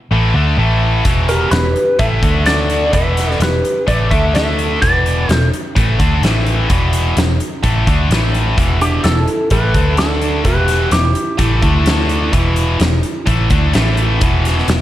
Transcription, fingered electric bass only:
0.11 A1
0.34 D2
0.57 A1
1.05 E1
1.51 E1
1.99 A1
2.23 D2
2.93 E1
3.40 E1
3.88 A1
4.11 D2
4.82 E1
5.29 E1
5.77 A1
6.00 D2
6.22 A1
6.70 E1
7.17 E1
7.64 A1
7.87 D2
8.09 A1
8.58 E1
9.04 E1
9.51 A1
9.75 D2
10.45 E1
10.92 E1
11.39 A1
11.63 D2
12.33 E1
12.80 E1
13.27 A1
13.50 D2
13.74 A1
14.22 E1
14.68 E1

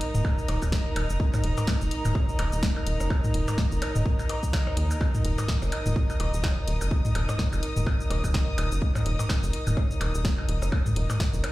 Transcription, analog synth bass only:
0.15 D#1
0.48 D#1
0.62 D#1
0.96 D#1
1.10 F#1
1.44 D#1
1.81 F1
2.05 D#1
2.39 D#1
2.53 D#1
2.87 D#1
3.00 F#1
3.34 D#1
3.72 F1
3.96 D#1
4.77 D#2
5.25 D#1
5.62 F1
5.86 D#1
6.20 D#1
6.34 D#1
6.67 D#1
6.81 F#1
7.15 D#1
7.53 F1
7.76 D#1
8.10 D#1
8.24 D#1
8.58 D#1
8.72 F#1
9.06 D#1
9.43 F1
9.67 D#1
10.01 D#1
10.15 D#1
10.48 D#1
10.62 F#1
10.96 D#1
11.34 F1

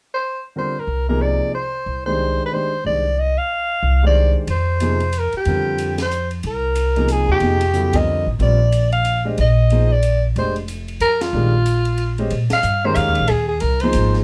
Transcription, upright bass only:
0.87 C2
1.86 C2
2.85 C2
3.83 C2
4.47 F2
5.33 muted upright bass stroke
5.46 F2
6.44 C2
7.28 D#2
7.41 F2
8.26 A1
8.39 A#1
9.38 A#1
10.36 F1
11.00 F2
11.33 A#1
12.31 A#2
12.51 muted upright bass stroke
12.63 G2
12.96 F2
13.08 D#2
13.19 A#1
13.29 D#2
13.62 C2
13.94 G#1

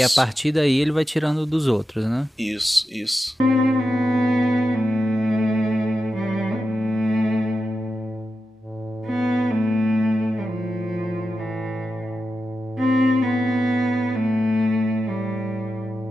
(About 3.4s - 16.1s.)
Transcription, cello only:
Already playing: C4
3.80 B3
4.74 A3
6.15 G3
6.54 B3
6.61 A3
9.05 B3
9.51 A3
10.39 G3
10.47 F3
11.39 E3
12.78 C4
13.22 B3
14.15 A3
15.09 G3

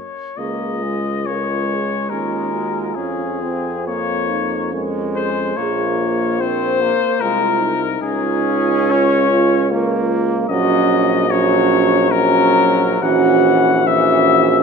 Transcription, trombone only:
0.38 A#3
0.83 G#3
1.27 G#3
2.96 C#4
3.42 C4
3.89 A#3
4.75 G#3
5.57 A#3
6.41 C4
6.82 A#3
7.22 G#3
8.03 C#4
9.72 A#3
10.50 F#3
11.30 F#3
12.12 F#3
13.02 E3
13.86 E3

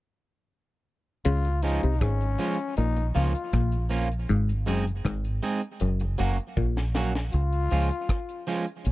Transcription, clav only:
1.25 C#3
1.83 C3
2.01 G#2
2.78 A#2
3.16 C#3
3.53 A#2
4.29 G#2
4.68 F#2
5.05 G#2
5.81 F#2
6.19 F#2
6.57 A#2

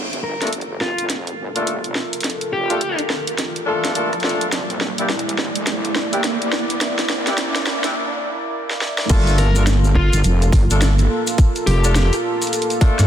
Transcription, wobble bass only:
Already playing: G1
0.81 G1
0.99 G1
1.10 F1
1.38 G1
1.56 G1
2.52 F1
3.84 G2
4.13 A#1
4.52 C2
5.39 C2
5.56 C2
5.67 A#1
5.95 C2
6.13 C2
7.10 A#1
7.56 C2
7.85 A#1
9.10 G1
10.13 G1
10.24 F1
10.53 G1
10.70 G1
11.67 F1
12.99 G2

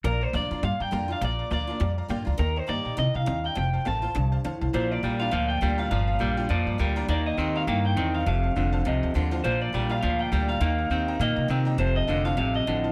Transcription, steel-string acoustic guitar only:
0.04 A#2
0.33 D3 A#3 D4 F4
0.51 D4 F4
0.63 F2
0.91 D3 A#3 D4 F4
1.08 D4 F4
1.22 A#2
1.50 D3 A#3 D4 F4
1.67 D4 F4
1.80 F2
2.08 D3 A#3 D4 F4
2.25 D4 F4
2.38 D#3
2.67 D#3 A#3 D#4 G4
2.97 A2
3.26 G2
3.55 F2
3.85 D#3 A3 C4 F4
4.02 C4 F4
4.15 G2
4.44 A2
4.74 A#2
5.03 D3 A#3 D4 F4
5.19 D4 F4
5.31 F2
5.61 D3 A#3 D4 F4
5.79 D4 F4
5.91 A#2
6.19 D3 A#3 D4 F4
6.37 D4 F4
6.49 F2
6.78 D3 A#3 D4 F4
6.96 D4 F4
7.09 D#3
7.37 D#3 A#3 D#4 G4
7.68 A2
7.97 G2
8.26 F2
8.56 A3 C4 F4
8.85 C3
9.14 D#3 A3 C4 F4
9.31 C4 F4
9.44 A#2
9.73 D3 A#3 D4 F4
9.89 D4 F4
10.03 F2
10.32 D3 A#3 D4 F4
10.49 D4 F4
10.61 D#3
10.91 D#3 A#3 D#4 G4
11.21 A#2
11.48 D#3 A#3 D#4 G4
11.65 D#4 G4
12.08 D#3 A3 C4 F4
12.25 C4 F4
12.37 G2
12.67 A2

